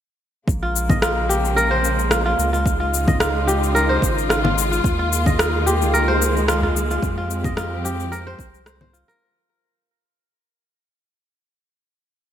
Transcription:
0.48 A#1 C#3 G#3 A#3, kick, cabasa
0.63 F4
0.76 cabasa
0.89 D#5, kick, low conga, cabasa
1.02 F4, cross-stick, cabasa
1.29 G4, cabasa
1.45 cabasa
1.56 A#4, cabasa
1.71 C5
1.84 cabasa
1.99 cabasa
2.11 F4, cross-stick, cabasa
2.26 F4
2.39 C#2, cabasa
2.53 F4, cabasa
2.66 C#3 D#4 F4, kick, cabasa
2.80 F4
2.94 cabasa
3.08 D#5, kick, low conga, cabasa
3.20 F4, cross-stick, cabasa
3.47 G4, cabasa
3.63 cabasa
3.75 A#4, cabasa
3.89 C5
4.02 G#1, kick, cabasa
4.18 cabasa
4.29 F4, cross-stick, cabasa
4.44 F4, low conga
4.58 cabasa
4.72 F4, cabasa
4.84 D#2 D#3 G#3 A#3, kick, cabasa
4.99 F4
5.13 cabasa
5.26 D#5, kick, low conga, cabasa
5.39 F4, cross-stick, cabasa
5.66 G4, cabasa
5.81 C#2, cabasa
5.94 A#4, cabasa
6.08 C5
6.22 cabasa
6.37 cabasa
6.48 F4, cross-stick, cabasa
6.62 F4, udu
6.76 cabasa
6.91 F4, cabasa
7.02 F2 F3 C4 G4, kick, cabasa
7.18 F4
7.30 cabasa
7.44 D#5, kick, low conga, cabasa
7.57 F4, cross-stick, cabasa
7.85 G4, cabasa
8.00 cabasa
8.12 A#4, cabasa
8.27 C5
8.39 C2, kick, cabasa
8.54 cabasa
8.66 C5, cross-stick, cabasa
8.81 C5, low conga
8.93 F4, cabasa
9.08 A#4, cabasa

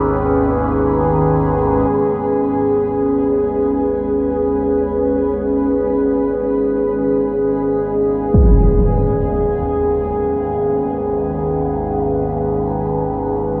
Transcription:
Already playing: G#1 D#2 C#4 G#4 B4
1.92 G#1 D#2
8.34 impact

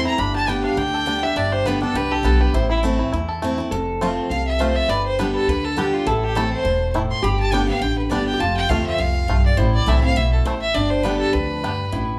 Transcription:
Already playing: E2 E3 A3 C4 E4 A4
0.05 E4 A#5
0.18 G1 G2 D4 B5
0.35 G4 A5
0.47 D3 G3 B3 G4 G5
0.64 D4 F5
0.77 D2 D3 G4 G5
0.94 A4
1.06 D3 G3 B3 D4 G4
1.23 G4 E5
1.36 G1 G2 D4 D5
1.52 G4 C5
1.66 D3 G3 B3 G4 B4
1.81 B3 D4 G4 A4
1.94 C2 D3 G4 B4
2.11 G4 A4
2.23 B1 D3 G3 B3 G4 A4
2.40 G4 B4
2.54 A1 A2 E4 C5
2.70 E4
2.83 E3 A3 C4 E4
2.99 E4
3.12 E2 E4
3.29 A4
3.42 E3 A3 C4 E4
3.58 C4 E4
3.71 F1 F2 A4
4.01 F3 A3 C4 F4
4.30 C2 C3 F5
4.47 E5
4.59 F3 A3 C4 F4 C5
4.75 E5
4.88 G1 G2 B4 D5
5.05 C5
5.19 D3 G3 B3 D4 G4 B4
5.35 A4
5.47 D2 D3 B4
5.65 A4
5.76 D3 G3 B3 D4 G4
5.93 F4
6.06 A1 A2 E4 A4
6.24 G4
6.35 E3 A3 C4 E4 A4
6.53 C5
6.65 E1 B2
6.94 A2 A3 E4
7.11 C6
7.22 G1 G2 G4 B5
7.39 A5
7.52 D3 G3 B3 D4 G4 G5
7.67 B3 G4 F5
7.81 A1 D3 G5
7.98 B4
8.10 G1 D3 G3 B3 D4 G4 D5
8.27 G5
8.34 G4
8.39 F1 F2 F4 A5
8.56 G5
8.69 D2 F3 A3 C4 F4 F5
8.86 E5
8.98 C2 F2 F5
9.28 B1 G2 A3 F4
9.46 D5
9.57 A1 A2 E4 C5
9.74 D5
9.86 C2 E3 A3 C4 E4 E5
10.02 C4 E4 F5
10.16 B1 B2 E5
10.32 A4
10.45 A1 A2 A3 E4 C5
10.61 E5
10.74 G1 G2 D4 D5
10.90 C5
11.03 D3 G3 B3 D4 G4 B4
11.19 A4
11.33 D2 F2 B4
11.64 G2 B3 D4 G4
11.92 A1 A2 E4

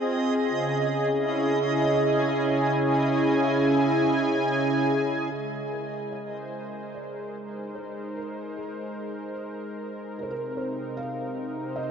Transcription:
Already playing: C4 F4 G#4 D#5
0.49 C#3
1.04 C#4
1.11 E4
1.98 G#5
5.32 G#3 G#4
5.72 A#4
6.02 A#4
6.13 D#5
6.19 C5
6.95 D5
7.36 D#4
7.75 C5
8.16 A#4
8.57 G#4
10.18 C3 A#4
10.23 C5
10.31 A#4
10.36 C4
10.56 D#4 C5
10.97 F5
11.58 C5
11.76 D#5

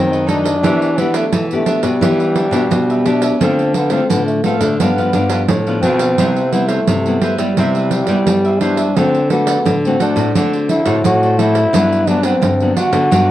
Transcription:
Already playing: F#2 D#3 F#3 A3 C4 D#4
0.11 A4 B4 D#5, pandeiro
0.26 F#3 A3 D4 D#4 A4 B4 D#5, pandeiro
0.31 D#4
0.43 A4 B4 D#5, pandeiro
0.62 E3 B3 D4 G4 B4 E5, pandeiro
0.82 pandeiro
0.96 B3 D4 G4 B4 E5, pandeiro
1.00 G4
1.13 A3 D4 G4 B4 E5, pandeiro
1.33 B2 E3, pandeiro
1.51 A3 B3 D4 G4, pandeiro
1.66 D4 G4 B4 E5, pandeiro
1.83 B2 G3 B3 D4 G4 B4 E5, pandeiro
2.01 E3 B3 D4 G4 B4 E5, pandeiro
2.20 G4 B4 E5, pandeiro
2.36 D4 G4 B4 E5, pandeiro
2.51 B2 B3 D4 G4 B4 E5, pandeiro
2.71 B2, pandeiro
2.90 G4 B4 E5, pandeiro
3.05 B3 D4 G4 B4 E5, pandeiro
3.22 G4 B4 E5, pandeiro
3.40 D3 A3 C4 D4 F4 A4 C5, pandeiro
3.44 F5
3.59 pandeiro
3.74 B3 D4 A4 C5 F5, pandeiro
3.90 A3 C4 D4 F4 A4 C5 F5, pandeiro
4.10 A2 D3 A3 B3 C4 F4, pandeiro
4.26 A3, pandeiro
4.43 A3 B3 C4 D4 F4 A4 C5 F5, pandeiro
4.59 D3 A3 C5 F5, pandeiro
4.64 A4
4.78 G2 F3 B3 D4 G4 B4, pandeiro
4.82 F5
4.98 F3 B3 D4 G4 B4 F5, pandeiro
5.13 G2 F3 B3 D4 G4 B4 F5, pandeiro
5.30 D4 G4 B4 F5, pandeiro
5.49 A2 D3, pandeiro
5.67 F3 B3 D4 G4 B4 F5, pandeiro
5.82 B2 C4 D4 G4 B4 F5, pandeiro
5.99 G4 B4 F5, pandeiro
6.18 C3 G3 B3 E4 G4 B4 C5 E5, pandeiro
6.36 pandeiro
6.52 G3 B3 E4 G4 B4 C5 E5, pandeiro
6.68 A3 G4 B4 C5 E5, pandeiro
6.87 G2 C3, pandeiro
7.06 G3 B3 E4, pandeiro
7.21 G4 B4 C5 E5, pandeiro
7.38 G3 B3 E4 B4 C5 E5, pandeiro
7.57 C3 G3 B3 E4 G4 B4 C5 E5, pandeiro
7.75 B4 C5 E5, pandeiro
7.91 G4 B4 C5 E5, pandeiro
8.07 G3 B3 E4 G4 B4 C5 E5, pandeiro
8.27 G2 G3, pandeiro
8.45 B4 C5 E5, pandeiro
8.60 G3 B3 D4 E4 G4 B4 C5 E5, pandeiro
8.78 B4 C5 E5, pandeiro
8.96 D3 A3 C4 F#4 A4 C5 D5, pandeiro
9.15 pandeiro
9.30 A3 B3 F#4 A4 C5 D5, pandeiro
9.47 F#4 A4 C5 D5, pandeiro
9.65 A2 D3, pandeiro
9.85 A3 C4 F#4, pandeiro
10.00 D4 F#4 A4 C5 D5, pandeiro
10.16 A2 A3 C4 F#4 A4 C5 D5, pandeiro
10.35 D3 A3 C4 F#4 A4 C5 D5, pandeiro
10.53 A4 C5 D5, pandeiro
10.69 E4 F#4 A4 C5 D5, pandeiro
10.86 A2 A3 C4 F#4 A4 C5 D5, pandeiro
11.04 A2 F#4, pandeiro
11.23 A4 C5 D5, pandeiro
11.39 A3 C4 E4 F#4 A4 C5 D5, pandeiro
11.54 A4 C5 D5, pandeiro
11.73 G2 F#3 B3 D4 G4 B4 F#5, pandeiro
11.92 pandeiro
12.07 F#3 B3 D4 G4 B4 F#5, pandeiro
12.23 C4 D4 G4 B4 F#5, pandeiro
12.42 G2 D3, pandeiro
12.61 F#3 B3 D4, pandeiro
12.76 D4 F#4 G4 B4 F#5, pandeiro
12.92 D3 F#3 B3 D4 G4 B4 F#5, pandeiro
13.11 G2 F#3 B3 D4 G4 B4 F#5, pandeiro

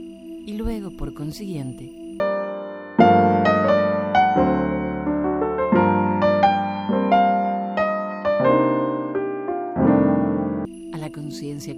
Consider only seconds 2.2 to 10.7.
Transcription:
Already playing: G2 F3 G3 A#3 C4 D5
2.98 G2 F3 A3 A#3 F5
3.45 D#5
3.64 C#5
3.68 D5
4.15 F#5
4.35 D2 D3 F#3 C4
5.06 D4
5.24 F#4
5.41 A4
5.58 C5
5.72 G2 F3 A#4
5.77 A#3
6.22 D5
6.43 G5
6.89 G3 A#3 C4
7.12 F5
7.77 D#5
8.25 D5
8.40 C3
8.44 A#3 C5
8.48 D4 D#4
9.15 G4
9.48 F4
9.76 F2 C3
9.80 D#3 G3
9.85 A3 D4

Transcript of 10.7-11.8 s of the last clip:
a la conciencia